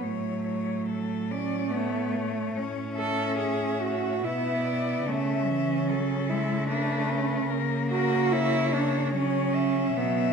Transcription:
cello
0.02 A2 F#3 A3 C#5
0.46 C#5
0.90 A4
1.31 C#4 D5
1.71 A3 B3 C#5
2.14 A3
2.55 A2 C#4 C#5
2.97 A4 E5
3.38 G#4
3.81 F#4
4.23 B2 B3 E4 E5
4.65 D5
5.07 C#3 A3 C#4 E5
5.48 E3
5.89 F#3 A4
6.29 G#3 E4
6.69 A3 D4 B4
7.10 C#4
7.49 C#3 A#3 A#4
7.89 F#4 A#4
8.32 E4 C#5
8.73 D4
9.14 F#3 C#4 C#5
9.55 E5
9.97 B2 F#3 B3

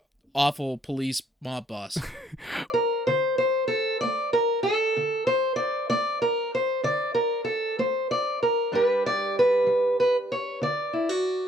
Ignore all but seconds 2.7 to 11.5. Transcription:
steel-string acoustic guitar
2.74 A#4
3.07 D3 C5
3.38 C5
3.68 A4
4.01 A3 D5
4.33 A#4
4.63 A4
4.97 D3
5.27 C5
5.56 D5
5.90 A3 D5
6.22 A#4
6.55 C5
6.83 D3 D5
7.15 A#4
7.45 A4
7.79 A3 C5
8.11 D5
8.43 A#4
8.72 G2 G3 D4 G4 B4
9.06 D5
9.39 B4
9.67 G3
10.00 B4
10.32 C#5
10.62 D3 D5
10.93 E4
11.09 F#4

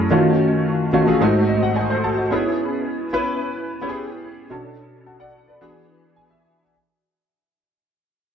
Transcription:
grand piano
Already playing: F#2 A3 C#4 E4 G#4
0.10 D#3 A3 C#4 F4 F#4
0.93 D#3 A3 C#4 F4 F#4
1.07 D#3 A3 C#4 F4 G#4
1.21 G#2 A3 C4 D#4 F#4
1.49 D#5
1.63 F#5
1.76 C5 D#5 G#5
1.90 A4 C5
2.04 F#4 A4 A5
2.17 D#4 F#4
2.31 B3 C#4 E4 G#4
3.13 B3 C#4 E4 B4
3.81 B3 C#4 E4 G4
3.89 G#4
4.50 B2 C#4 D4 F#4 A4
5.06 F#5 A5
5.20 D5 F#5
5.47 B4 D5
5.61 E3 B3 D4 F#4 G#4
6.16 G#5
6.30 E5

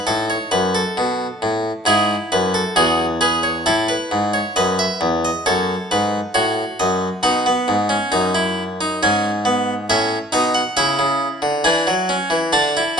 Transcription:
harpsichord
Already playing: D#4
0.07 A2 A4
0.30 C#5
0.51 F#2 B4
0.75 A4
0.97 B2
1.42 A2
1.85 G#2 E4 G#4
2.32 F#2 B4
2.54 A4
2.76 E2 F#4 G#4
3.21 G#4 B4
3.43 C#5
3.66 A2 E4 A4
3.89 B4
4.11 G#2
4.34 C#5
4.56 F#2 B4 D#5
4.79 E5
5.01 E2
5.25 D#5
5.46 F#2 A4 C#5
5.91 G#2 B4
6.34 A2 F#4 C#5
6.80 F#2 D#5
7.23 B2 D#4 F#5
7.46 B3
7.68 G#2
7.89 C#4
8.12 F#2 D#4
8.35 E4
8.81 D#4
9.03 G#2 C#4 G#5
9.45 B3
9.90 A2 C#4 E5
10.32 B2 D#4 D#5
10.54 F#5
10.77 C#3 E4 E5
10.99 C#3
11.42 D3
11.64 E3 D4 G#5
11.87 F#3
12.09 C#4
12.30 E3
12.53 D3 D4 A5
12.77 E4

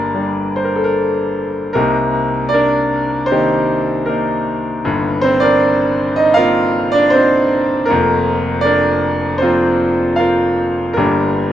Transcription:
grand piano
Already playing: G1 G2 A#3 D4 G4 A#4 D5
0.14 G3 A#3 D4
0.56 C5
0.65 A#4
0.76 A4
0.84 A#4
1.73 C2 C3 A#3 D#4 G4 A#4
2.49 D5
2.54 D4 A#4
3.26 C5
3.31 D#3 A#3 C4 D#4 G4
4.06 A#3 D#4 A#4
4.85 G1 G2
5.21 C4 C5
5.40 D4 A#4 D5
6.16 D#4 D#5
6.34 A#3 F4 A#4 F5
6.38 C4 D#4
6.92 D4 D5
7.10 C4 D#4 C5
7.86 A#3 F4 A#4
7.90 F1 F2
8.61 D4 A#4 D5
9.38 F4 C5
9.42 F3 A#3 C4
10.16 F4 A#4 F5
10.93 G1 G2 A#3 G4 A#4
10.98 D4

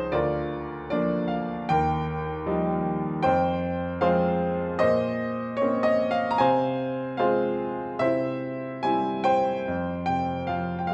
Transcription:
grand piano
Already playing: C#2 F3 C#4 D#4 G#4 C5 D#5
0.12 D2 F4 A#4 D5
0.90 F3 A#3 D4 D5
1.28 F5
1.69 D#2 A#4 G5
2.46 F3 G3 D#4
3.23 F2 C5 G5
4.01 F3 G#3 C4 G#4 C5 F5
4.79 A#2 C5 D#5
5.57 C#5
5.62 A#3 C4 C#4
5.83 D#5
6.11 F5
6.31 A#5
6.38 C3 C5 F5 G#5
7.17 G#3 C4 F4 G#4 C5 F5
7.99 C3 E4 C5 E5
8.83 G3 C4 E4 G#5
9.24 C5 G5
9.68 F2
10.06 C3 G5
10.47 F3 F5
10.79 G5
10.87 G#3 F5

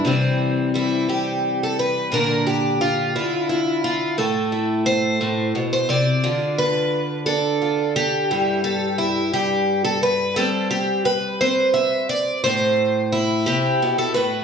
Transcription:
twelve-string acoustic guitar
0.05 C3 E3 G3 C4
0.74 G3 E4
1.08 G3 G4
1.63 A4
1.79 B4
2.12 A#2 D3 D4 A#4
2.47 G4
2.81 F4
3.16 D3 E4
3.49 E4
3.84 F4
4.18 A2 A4
4.52 E4
4.86 C5
5.21 A2
5.55 B2
5.73 C5
5.89 C3 D5
6.24 D3 F4
6.58 B4
7.26 D4 A4
7.62 F4
7.96 G4
8.31 G2 E4
8.64 A4
8.98 E4
9.33 G2 G4
9.85 A4
10.03 B4
10.36 G3 C4 A4
10.71 G4
11.05 B4
11.41 C4 C5
11.74 E5
12.09 D5
12.44 A2 C5
13.12 E4
13.46 C3 G4
13.82 B2
13.98 A4
14.14 A2 B4

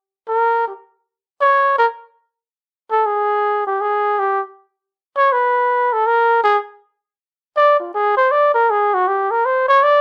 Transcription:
muted trumpet
0.28 A#4
0.67 G4
1.41 C#5
1.78 A#4
2.91 A4
3.06 G#4
3.67 G4
3.81 G#4
4.19 G4
5.17 C#5
5.32 B4
5.93 A4
6.07 A#4
6.44 G#4
7.57 D5
7.80 F4
7.94 G#4
8.17 C5
8.31 D5
8.54 A#4
8.70 G#4
8.94 F#4
9.08 G4
9.31 A#4
9.45 C5
9.68 C#5
9.83 D5

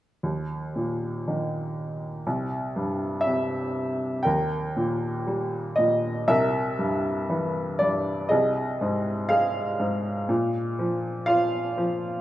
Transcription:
upright piano
0.23 D#2
0.76 A#2
1.28 D#3
2.27 C2
2.76 G2
3.21 E5
3.27 C3
4.23 D#2 A#4 G5
4.77 A#2
5.27 G3
5.76 A#2 D#5
6.28 C2 A#4 E5
6.79 G2
7.30 E3
7.79 G2 D5
8.29 C2 G#4 D#5
8.81 G#2
9.29 G#3 G#4 F5
9.80 G#2
10.29 A#2
10.79 F3
11.26 F4 F5
11.78 F3

